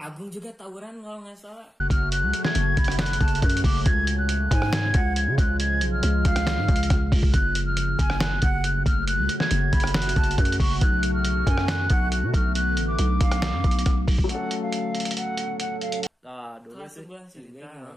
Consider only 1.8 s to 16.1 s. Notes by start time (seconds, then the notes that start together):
Already playing: C#3 F#3 A3 F#4
1.90 F#1 F6, kick, closed hi-hat
2.12 F#6, closed hi-hat
2.23 C#2
2.33 closed hi-hat
2.45 G#6, snare
2.55 F#1, closed hi-hat
2.77 F#1 B5, kick, closed hi-hat
2.84 cross-stick, closed hi-hat
2.92 closed hi-hat
2.99 F#6, finger snap, snare, closed hi-hat
3.06 closed hi-hat
3.13 closed hi-hat
3.21 F#1 A5, kick, closed hi-hat
3.28 closed hi-hat
3.35 closed hi-hat
3.42 F#2 F#6, kick, closed hi-hat
3.50 closed hi-hat
3.57 closed hi-hat
3.64 F#1 D6, kick, open hi-hat
3.86 C#2 F3 G#3 F4 G#6, kick, closed hi-hat
4.07 closed hi-hat
4.18 F#6
4.29 closed hi-hat
4.51 G#2 G#5, kick, closed hi-hat
4.62 cross-stick
4.73 G#6, finger snap, snare, closed hi-hat
4.94 C#2 F#5, kick, closed hi-hat
5.16 G#6, closed hi-hat
5.27 C#3
5.38 C#2 F#6, kick, closed hi-hat
5.60 G#6, closed hi-hat
5.81 B1, closed hi-hat
5.92 F6
6.03 C#2, closed hi-hat
6.25 C#2 F5, kick, closed hi-hat
6.36 cross-stick, closed hi-hat
6.47 finger snap, snare, closed hi-hat
6.58 G#2
6.68 C#2, kick, closed hi-hat
6.76 closed hi-hat
6.83 closed hi-hat
6.90 C#2, kick, cross-stick, closed hi-hat
7.12 C#2, kick, open hi-hat
7.23 kick
7.34 F#1 F#3 A3 F#4 F#6, kick, closed hi-hat
7.55 closed hi-hat
7.66 F6
7.77 closed hi-hat
7.99 F#1 G#5, kick, closed hi-hat
8.10 cross-stick
8.20 F#6, finger snap, snare, closed hi-hat
8.42 F#1 F#5, kick, closed hi-hat
8.64 F#6, closed hi-hat
8.86 F#1 F6, kick, closed hi-hat
9.07 F#6, closed hi-hat
9.18 C#2
9.29 closed hi-hat
9.40 G#6, snare
9.51 F#1, closed hi-hat
9.73 F#1 B5, kick, closed hi-hat
9.80 cross-stick, closed hi-hat
9.87 closed hi-hat
9.94 F#6, finger snap, snare, closed hi-hat
10.02 closed hi-hat
10.09 closed hi-hat
10.16 F#1 A5, kick, closed hi-hat
10.24 closed hi-hat
10.31 closed hi-hat
10.38 F#2 F#6, kick, closed hi-hat
10.45 closed hi-hat
10.52 closed hi-hat
10.60 F#1 C#6, kick, open hi-hat
10.81 B1 D3 B3 F#6, kick, closed hi-hat
11.03 closed hi-hat
11.14 F6
11.25 closed hi-hat
11.47 F#2 G#5, kick, closed hi-hat
11.58 cross-stick
11.68 F#6, finger snap, snare, closed hi-hat
11.90 B1 F#5, kick, closed hi-hat
12.12 F#6, closed hi-hat
12.23 B2
12.34 B1 F6, kick, closed hi-hat
12.55 F#6, closed hi-hat
12.77 A1, closed hi-hat
12.88 D6
12.99 B1, closed hi-hat
13.21 B1 F5, kick, closed hi-hat
13.31 cross-stick, closed hi-hat
13.42 finger snap, snare, closed hi-hat
13.53 F#2
13.64 B1, kick, closed hi-hat
13.71 closed hi-hat
13.79 closed hi-hat
13.86 B1, kick, cross-stick, closed hi-hat
14.08 B1, kick, open hi-hat
14.18 kick
14.24 F#3 A3
14.29 F#3 A3 C#4 A4 F#5, closed hi-hat
14.35 A4
14.51 closed hi-hat
14.62 F5
14.72 closed hi-hat
14.95 closed hi-hat
15.00 closed hi-hat
15.05 closed hi-hat
15.11 closed hi-hat
15.16 F#5, closed hi-hat
15.37 closed hi-hat
15.60 F#5, closed hi-hat
15.81 F5, closed hi-hat
15.92 closed hi-hat
16.03 F#5, closed hi-hat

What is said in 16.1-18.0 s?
Nah, dulu Kelas tuh 11 cerita, juga.